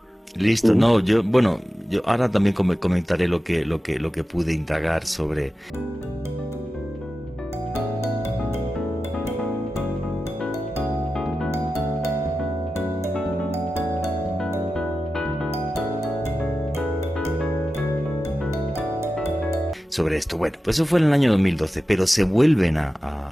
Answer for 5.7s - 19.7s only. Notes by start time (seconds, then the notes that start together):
5.73 D2 D3 B3 D4 G4 B4
6.01 B1 B3 D4 G4 A4 D5
6.24 D2 B4
6.38 B3 D4 G4 D5
6.52 A3 C4 F#4
6.74 D2 D3 D4 E4 F#4 C5
7.01 D4 E4 F#4 B4
7.25 B1
7.38 D4 E4 F#4 D5
7.52 A#1 F#5
7.74 A1 A2 A3 B3 C#4 E4 G#4 C#5 E5
8.03 A3 B3 C#4 E4 B4 E5
8.25 B1 C#5
8.38 A3 B3 C#4 E4 G#4
8.53 E4 G#4 B4
8.75 E2 A3 B3 C#4 E4 A4
9.05 C#5
9.14 A3 B3 C#4 E4 G#4
9.25 A1 E4 G#4 B4
9.39 A3 B3 C#4 E4 G#4
9.75 F#1 A3 C#4 E4 F#4 G#4 A4 C#5
10.03 A3 C#4 E4 F#4 G#4
10.26 A1 C#5
10.40 A3 C#4 E4 F#4 B4
10.54 E5
10.76 C#2 A3 C#4 E4 F#4 G#4 A4 C#5 F#5
11.15 A3 C#4 E4 F#4 G#4
11.26 D#2
11.40 A3 C#4 E4 F#4 B4
11.54 F#5
11.75 D2 D3 A3 C#4 D4 F#4 A4 C#5 E5
12.03 A3 C#4 D4 F#4 A4 B4 C#5 E5
12.26 E2
12.39 A3 C#4 D4 F#4 B4
12.75 F#2 A3 C#4 D4 F#4 A4 B4 C#5
13.04 F#4 A4 D5
13.15 A3 C#4 D4 F#4 A4
13.26 F2
13.39 A3 C#4 D4 F#4 A4
13.54 F#5
13.75 E2 E3 A3 C#4 E4 A4 C#5 F#5
14.02 A3 C#4 E4 A4 C#5 E5
14.25 F#2
14.39 A3 C#4 E4 A4 B4
14.53 F#4 G#4 D5
14.75 E2 E3 D4 E4 F#4 G#4 B4
15.15 D4 E4 F#4 G#4 B4
15.25 D2
15.40 D4 E4 F#4 G#4 B4
15.54 F#5
15.75 A1 A2 C#4 E4 G#4 A4 B4 C#5 E5
16.03 C#4 E4 G#4 A4 C#5 E5
16.25 C#2 E4 G#4 C#5
16.40 C#4 E4 G#4 A4 C#5
16.75 E2 C#4 E4 G#4 A4 B4
17.03 C#5
17.15 C#4 E4 G#4 A4 B4
17.25 D#2 E4 G#4 B4
17.40 C#4 E4 G#4 A4 C#5
17.75 D2 D3 D4 E4 F#4 A4 C#5
18.05 D4 E4 F#4 A4 C#5
18.25 C#2 C#5
18.40 D4 E4 F#4 A4 B4
18.53 E5
18.75 A1 D4 E4 F#4 A4 C#5 D5 F#5
19.03 D5
19.17 D4 E4 F#4 A4 E5
19.26 E2 C#5
19.42 D4 E4 F#4 A4 C#5
19.53 E5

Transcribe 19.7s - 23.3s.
sobre esto. Bueno, pues eso fue en el año 2012, pero se vuelven a,